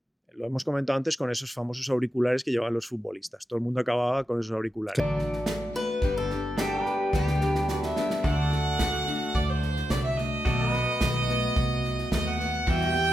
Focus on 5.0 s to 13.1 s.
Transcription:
5.00 5.69 A1 medium
5.00 5.18 D3 medium
5.00 5.18 F#3 medium
5.00 5.19 A3 medium
5.00 5.18 D4 medium
5.00 6.00 D4 medium
5.00 5.16 F#4 medium
5.00 6.00 F#4 medium
5.00 6.01 A4 medium
5.00 5.75 D5 loud
5.17 5.75 A3 soft
5.17 5.74 D4 medium
5.17 5.72 F#4 soft
5.17 snare soft
5.33 snare soft
5.46 snare loud
5.46 hi-hat pedal medium
5.73 6.03 A3 soft
5.73 6.02 D4 soft
5.73 6.01 F#4 soft
5.73 6.14 B4 medium
5.73 snare soft
6.02 6.80 G1 medium
6.02 6.30 G2 medium
6.02 6.30 D3 medium
6.02 6.30 G3 medium
6.02 6.30 B3 medium
6.02 6.30 D4 medium
6.02 6.29 G4 medium
6.02 kick loud
6.02 snare soft
6.18 6.56 A4 medium
6.30 6.56 G3 soft
6.30 6.57 B3 soft
6.30 6.58 D4 soft
6.30 6.58 G4 medium
6.30 snare soft
6.57 7.12 G3 medium
6.57 7.13 B3 medium
6.57 8.23 D4 medium
6.57 7.13 D4 medium
6.57 6.79 F#4 medium
6.57 7.14 G4 medium
6.57 7.13 G4 medium
6.57 6.85 A4 medium
6.57 snare loud
6.57 hi-hat pedal medium
6.79 8.23 G4 medium
6.85 8.24 B4 medium
6.85 snare soft
7.13 7.92 D2 medium
7.13 7.41 G2 medium
7.13 7.41 D3 medium
7.13 7.41 G3 medium
7.13 7.41 B3 medium
7.13 7.40 D4 medium
7.13 7.39 G4 medium
7.13 7.68 G4 medium
7.13 kick loud
7.13 snare medium
7.27 snare medium
7.40 7.98 G3 soft
7.40 7.97 B3 soft
7.40 7.96 D4 soft
7.40 7.94 G4 soft
7.40 snare medium
7.55 snare medium
7.68 7.94 F#4 medium
7.68 7.81 D5 medium
7.68 snare medium
7.68 hi-hat pedal medium
7.82 8.21 E5 medium
7.82 snare medium
7.96 8.23 G3 soft
7.96 8.24 B3 medium
7.96 8.24 D4 medium
7.96 8.24 G4 medium
7.96 snare medium
8.10 snare medium
8.23 9.03 D2 medium
8.23 8.52 D3 medium
8.23 8.52 A3 medium
8.23 8.51 D4 medium
8.23 10.44 F#4 medium
8.23 8.49 F#4 medium
8.23 10.44 A4 medium
8.23 10.45 D5 medium
8.23 9.36 F#5 loud
8.23 kick loud
8.23 snare soft
8.50 8.79 A3 soft
8.50 8.79 D4 medium
8.50 8.79 F#4 medium
8.50 snare soft
8.78 9.07 D3 medium
8.78 9.07 A3 medium
8.78 9.06 D4 medium
8.78 9.05 F#4 medium
8.78 kick medium
8.78 snare loud
8.78 hi-hat pedal medium
9.06 9.89 A3 medium
9.06 9.90 D4 medium
9.06 9.90 F#4 medium
9.06 snare soft
9.35 9.82 D2 medium
9.35 9.51 D5 medium
9.35 kick loud
9.35 snare soft
9.49 9.92 C5 medium
9.62 snare soft
9.76 snare soft
9.89 10.37 C2 medium
9.89 10.18 D3 medium
9.89 10.18 A3 medium
9.89 10.18 D4 medium
9.89 10.16 F#4 medium
9.89 10.03 D5 medium
9.89 kick medium
9.89 snare loud
9.89 hi-hat pedal medium
10.04 10.19 E5 medium
10.17 10.45 A3 soft
10.17 10.46 D4 soft
10.17 10.45 F#4 medium
10.17 12.12 D#5 loud
10.17 snare soft
10.45 10.85 B1 medium
10.45 10.73 B2 medium
10.45 10.74 D#3 medium
10.45 10.74 A3 medium
10.45 10.73 B3 medium
10.45 12.65 F#4 medium
10.45 10.72 F#4 medium
10.45 10.71 A4 medium
10.45 10.67 D5 medium
10.45 kick loud
10.45 snare soft
10.67 12.66 D#5 medium
10.71 11.02 B3 medium
10.71 11.01 F#4 soft
10.71 12.66 B4 medium
10.71 snare soft
10.76 11.00 A3 soft
11.01 11.48 B1 medium
11.01 11.29 D#3 medium
11.01 11.29 A3 medium
11.01 11.28 B3 medium
11.01 11.27 F#4 medium
11.01 kick medium
11.01 snare loud
11.01 hi-hat pedal medium
11.28 12.11 A3 medium
11.28 12.12 B3 medium
11.28 12.12 F#4 medium
11.28 snare soft
11.56 12.03 C2 medium
11.56 kick loud
11.56 snare soft
11.84 snare soft
11.98 snare soft
12.11 12.59 D#2 medium
12.11 12.39 D#3 medium
12.11 12.40 A3 medium
12.11 12.39 B3 medium
12.11 12.37 F#4 medium
12.11 12.28 D#5 loud
12.11 kick medium
12.11 snare loud
12.11 hi-hat pedal medium
12.27 12.70 F#5 loud
12.38 12.67 A3 soft
12.38 12.66 B3 medium
12.38 12.67 F#4 medium
12.38 snare soft
12.66 12.95 E2 medium
12.66 13.13 E2 medium
12.66 12.95 B2 medium
12.66 12.95 E3 medium
12.66 12.95 G3 medium
12.66 12.94 B3 medium
12.66 12.88 F#4 medium
12.66 12.93 G4 medium
12.66 13.13 E5 medium
12.66 13.13 G5 loud
12.66 kick loud
12.66 snare soft
12.81 snare soft
12.88 13.13 G4 medium
12.94 13.13 E3 soft
12.94 13.13 G3 soft
12.94 13.13 B3 soft
12.94 13.13 G4 medium
12.94 snare soft

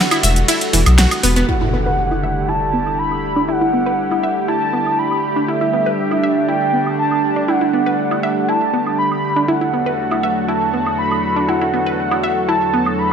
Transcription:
0.00 1.44 D3 medium
0.00 1.44 G3 medium
0.00 1.44 A3 medium
0.00 1.44 F#4 medium
0.00 1.44 A4 medium
0.00 0.99 F#5 loud
0.11 0.16 E4 medium
0.11 0.16 E5 medium
0.11 closed hi-hat soft
0.11 high woodblock medium
0.11 shaker soft
0.23 0.43 E1 loud
0.23 0.28 E5 medium
0.23 0.28 E6 medium
0.23 open hi-hat loud
0.23 shaker medium
0.36 closed hi-hat soft
0.36 shaker soft
0.48 0.53 E4 medium
0.48 0.53 E5 medium
0.48 closed hi-hat loud
0.48 ride medium
0.48 shaker soft
0.61 closed hi-hat soft
0.73 0.84 E1 loud
0.73 0.81 E3 medium
0.73 0.81 E4 medium
0.73 open hi-hat loud
0.73 shaker medium
0.86 1.06 B1 medium
0.86 closed hi-hat soft
0.86 high woodblock medium
0.86 shaker soft
0.98 1.10 F#4 medium
0.98 1.10 F#5 medium
0.98 snare loud
0.98 closed hi-hat loud
0.98 ride medium
0.98 shaker soft
1.11 closed hi-hat soft
1.11 high woodblock medium
1.11 shaker soft
1.23 1.43 E1 medium
1.23 1.28 B3 medium
1.23 1.28 B4 medium
1.23 open hi-hat loud
1.23 shaker medium
1.36 1.47 B3 medium
1.36 1.47 B4 medium
1.36 closed hi-hat soft
1.36 shaker soft
1.48 13.13 D3 medium
1.48 9.44 G3 medium
1.48 13.13 A3 medium
1.48 5.44 E4 medium
1.48 1.53 E4 medium
1.48 9.44 G4 medium
1.48 2.50 F#5 loud
1.48 impact medium
1.48 shaker soft
1.61 1.68 E4 medium
1.73 1.81 B3 medium
1.86 1.91 B4 medium
1.99 shaker soft
2.11 2.16 E4 medium
2.11 high woodblock medium
2.11 shaker soft
2.24 2.28 E5 medium
2.49 2.53 E4 medium
2.49 3.00 A5 loud
2.73 2.81 B3 medium
2.73 shaker medium
2.86 high woodblock medium
2.86 shaker soft
2.99 3.50 B5 loud
3.11 high woodblock medium
3.11 shaker soft
3.24 shaker medium
3.36 3.43 D4 medium
3.48 3.53 E4 medium
3.48 4.48 F#5 loud
3.61 3.68 E4 medium
3.73 3.81 B3 medium
3.73 shaker medium
3.86 3.91 B4 medium
4.11 4.16 E4 medium
4.11 high woodblock medium
4.11 shaker soft
4.23 4.28 E5 medium
4.48 4.53 E4 medium
4.48 5.00 A5 loud
4.73 4.81 B3 medium
4.86 high woodblock medium
4.86 shaker soft
4.99 5.50 B5 loud
5.11 high woodblock medium
5.11 shaker soft
5.24 shaker medium
5.36 5.43 D4 medium
5.48 9.44 D4 medium
5.48 5.53 E4 medium
5.48 6.48 E5 loud
5.61 5.68 E4 medium
5.73 5.81 B3 medium
5.73 shaker medium
5.86 5.91 B4 medium
6.11 6.16 E4 medium
6.11 high woodblock medium
6.11 shaker soft
6.23 6.28 E5 medium
6.48 6.53 E4 medium
6.48 6.95 G5 loud
6.73 6.81 B3 medium
6.73 shaker medium
6.86 high woodblock medium
6.86 shaker soft
6.99 7.50 A5 loud
6.99 shaker soft
7.11 high woodblock medium
7.11 shaker soft
7.24 shaker medium
7.36 7.43 D4 medium
7.48 7.53 E4 medium
7.48 8.50 F#5 loud
7.61 7.68 E4 medium
7.73 7.81 B3 medium
7.73 shaker medium
7.86 7.91 B4 medium
8.11 8.16 E4 medium
8.11 high woodblock medium
8.11 shaker soft
8.23 8.28 E5 medium
8.23 shaker medium
8.37 shaker soft
8.49 8.53 E4 medium
8.49 8.98 A5 loud
8.74 8.81 B3 medium
8.74 shaker medium
8.86 high woodblock medium
8.86 shaker soft
8.98 9.50 B5 loud
8.98 shaker soft
9.11 high woodblock medium
9.11 shaker soft
9.24 shaker medium
9.36 9.43 D4 medium
9.36 shaker soft
9.48 13.13 E2 medium
9.48 13.13 F#3 medium
9.48 9.53 E4 medium
9.48 13.13 F#4 medium
9.48 13.13 A4 medium
9.48 10.50 F#5 loud
9.61 9.68 E4 medium
9.73 9.81 B3 medium
9.73 shaker medium
9.86 9.91 B4 medium
9.99 shaker soft
10.11 10.16 E4 medium
10.11 high woodblock medium
10.11 shaker soft
10.23 10.28 E5 medium
10.37 shaker soft
10.48 10.53 E4 medium
10.48 10.98 A5 loud
10.73 10.81 B3 medium
10.73 shaker medium
10.86 high woodblock medium
10.86 shaker soft
10.98 11.50 B5 loud
10.98 shaker soft
11.11 high woodblock medium
11.11 shaker soft
11.24 shaker medium
11.36 11.43 D4 medium
11.36 shaker soft
11.48 11.53 E4 medium
11.48 12.48 F#5 loud
11.61 11.68 E4 medium
11.74 11.81 B3 medium
11.74 shaker medium
11.86 11.91 B4 medium
11.99 shaker soft
12.11 12.16 E4 medium
12.11 high woodblock medium
12.11 shaker soft
12.23 12.28 E5 medium
12.37 shaker soft
12.48 12.53 E4 medium
12.48 13.00 A5 loud
12.74 12.81 B3 medium
12.74 shaker medium
12.86 high woodblock medium
12.86 shaker soft
12.98 13.13 B5 loud
12.98 shaker soft

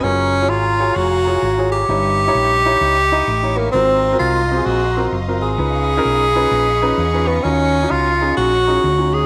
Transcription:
0.03 0.50 F#1 loud
0.03 0.51 C#4 medium
0.03 0.35 F4 medium
0.03 0.35 F#4 medium
0.03 0.35 G#4 medium
0.03 0.35 A#4 medium
0.03 1.87 C#5 medium
0.03 1.87 F5 medium
0.03 1.87 G#5 medium
0.03 1.87 A#5 medium
0.42 0.67 F4 medium
0.42 0.67 F#4 medium
0.42 0.67 G#4 medium
0.42 0.67 C#5 medium
0.49 0.89 G#1 medium
0.49 0.97 F4 loud
0.80 1.08 F4 medium
0.80 1.09 F#4 medium
0.80 1.09 G#4 medium
0.80 1.09 C#5 medium
0.96 1.35 F1 medium
0.96 1.71 F#4 loud
1.27 1.44 F4 medium
1.27 1.44 F#4 medium
1.27 1.44 G#4 medium
1.27 1.45 C#5 medium
1.42 1.82 G#1 medium
1.58 1.82 F4 medium
1.58 1.82 F#4 medium
1.58 1.82 G#4 medium
1.58 1.82 C#5 medium
1.72 3.59 G4 loud
1.88 2.28 G1 loud
1.88 2.62 G2 medium
1.88 2.20 D#4 medium
1.88 2.20 E4 medium
1.88 2.20 G4 medium
1.88 2.21 C#5 medium
1.88 3.73 D#5 medium
1.88 3.72 E5 medium
1.88 3.72 G5 medium
1.88 3.73 C#6 medium
2.28 2.52 D#4 medium
2.28 2.52 E4 medium
2.28 2.52 G4 medium
2.28 2.52 C#5 loud
2.35 2.74 A#1 medium
2.66 2.94 D#4 medium
2.66 2.94 E4 medium
2.66 2.94 G4 medium
2.66 2.94 C#5 medium
2.81 3.21 C#2 medium
3.12 3.29 D#4 medium
3.12 3.29 E4 medium
3.12 3.30 G4 medium
3.12 3.30 D#5 medium
3.28 3.67 A1 medium
3.43 3.67 D#4 medium
3.43 3.67 E4 medium
3.43 3.67 G4 medium
3.43 3.67 C#5 medium
3.58 3.72 A#3 medium
3.72 4.13 G#1 loud
3.72 4.47 G#2 medium
3.72 4.16 C4 medium
3.72 4.05 C4 medium
3.72 4.05 F4 medium
3.72 4.05 F#4 medium
3.72 4.06 A#4 medium
3.72 5.57 D#5 medium
3.72 9.26 F5 medium
3.72 5.57 A#5 medium
3.72 5.57 C6 medium
4.12 4.37 C4 medium
4.12 4.37 F4 medium
4.12 4.37 F#4 medium
4.12 4.37 A#4 medium
4.19 4.60 C2 medium
4.19 4.67 F4 medium
4.51 4.79 C4 medium
4.51 4.79 F4 medium
4.51 4.79 F#4 medium
4.51 4.55 G4 medium
4.57 4.82 G#4 medium
4.66 5.06 A#1 medium
4.66 5.10 F#4 medium
4.96 5.14 C4 medium
4.96 5.15 F4 medium
4.96 5.15 F#4 medium
4.96 5.15 A#4 medium
5.12 5.43 F#1 medium
5.28 5.52 C4 medium
5.28 5.52 F4 medium
5.28 5.52 F#4 medium
5.28 5.52 A#4 medium
5.42 5.57 G#1 medium
5.42 7.29 G#4 loud
5.58 5.98 C#2 loud
5.58 6.32 C#3 medium
5.58 5.90 C#4 medium
5.58 5.90 D#4 medium
5.58 5.91 F4 medium
5.58 5.91 B4 medium
5.58 9.26 D#5 medium
5.58 7.43 B5 medium
5.58 9.26 C#6 medium
5.97 6.22 C#4 medium
5.97 6.22 D#4 medium
5.97 6.23 F4 medium
5.97 6.23 A#4 loud
6.05 6.45 B1 medium
6.35 6.64 C#4 medium
6.35 6.64 D#4 medium
6.35 6.64 F4 medium
6.35 6.64 B4 medium
6.51 6.91 A#1 medium
6.82 7.00 C#4 medium
6.82 7.00 D#4 medium
6.82 7.00 F4 medium
6.82 7.00 B4 loud
6.98 7.37 E2 medium
7.14 7.38 C#4 medium
7.14 7.38 D#4 medium
7.14 7.38 F4 medium
7.14 7.38 B4 medium
7.28 7.45 B3 medium
7.44 7.84 D#2 loud
7.44 8.18 D#3 medium
7.44 7.92 C#4 medium
7.44 7.76 C#4 medium
7.44 7.76 D#4 medium
7.44 7.76 F4 medium
7.44 7.76 F#4 medium
7.44 9.26 C#5 medium
7.83 8.08 C#4 medium
7.83 8.08 D#4 medium
7.83 8.08 F4 medium
7.83 8.08 F#4 medium
7.91 8.31 C#2 medium
7.91 8.36 F4 loud
8.21 8.50 C#4 medium
8.21 8.50 D#4 medium
8.21 8.50 F4 medium
8.21 8.50 G#4 medium
8.37 8.77 A#1 medium
8.37 9.15 F#4 loud
8.67 8.85 C#4 medium
8.67 8.85 D#4 medium
8.67 8.86 F4 medium
8.67 8.86 G#4 medium
8.84 9.23 D2 medium
8.98 9.23 C#4 medium
8.98 9.23 D#4 medium
8.98 9.23 F4 medium
8.98 9.23 F#4 medium
9.14 9.26 G#4 medium

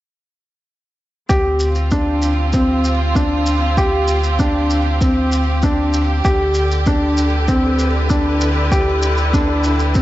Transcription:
1.29 6.21 D2 medium
1.29 6.25 C4 medium
1.29 1.67 G4 medium
1.29 kick medium
1.29 shaker soft
1.60 shaker medium
1.67 6.25 F4 medium
1.75 shaker soft
1.91 2.29 D4 medium
1.91 10.02 G4 medium
1.91 kick medium
1.91 shaker soft
2.22 shaker medium
2.53 2.91 C4 medium
2.53 kick medium
2.53 shaker soft
2.84 shaker medium
3.15 3.53 D4 medium
3.15 kick medium
3.15 shaker soft
3.46 shaker medium
3.77 4.15 G4 medium
3.77 kick medium
3.77 shaker medium
4.08 shaker medium
4.24 shaker soft
4.39 4.77 D4 medium
4.39 kick medium
4.39 shaker soft
4.70 shaker medium
5.01 5.39 C4 medium
5.01 kick medium
5.01 shaker soft
5.32 shaker medium
5.62 6.01 D4 medium
5.62 kick medium
5.62 shaker soft
5.93 shaker medium
6.25 10.02 D2 medium
6.25 10.02 D3 medium
6.25 6.62 G4 medium
6.25 kick loud
6.25 shaker soft
6.54 shaker medium
6.71 shaker soft
6.86 7.25 D4 medium
6.86 kick medium
6.86 shaker medium
7.09 10.02 B4 medium
7.17 shaker medium
7.48 7.86 C4 medium
7.48 kick medium
7.48 shaker medium
7.79 10.02 E4 medium
7.79 shaker medium
8.10 8.47 D4 medium
8.10 kick medium
8.10 shaker medium
8.41 shaker medium
8.72 9.09 G4 medium
8.72 kick medium
8.72 shaker medium
9.02 shaker medium
9.17 shaker soft
9.33 9.72 D4 medium
9.33 kick medium
9.33 shaker soft
9.64 shaker medium
9.79 shaker soft
9.95 10.02 C4 medium
9.95 kick medium
9.95 shaker soft

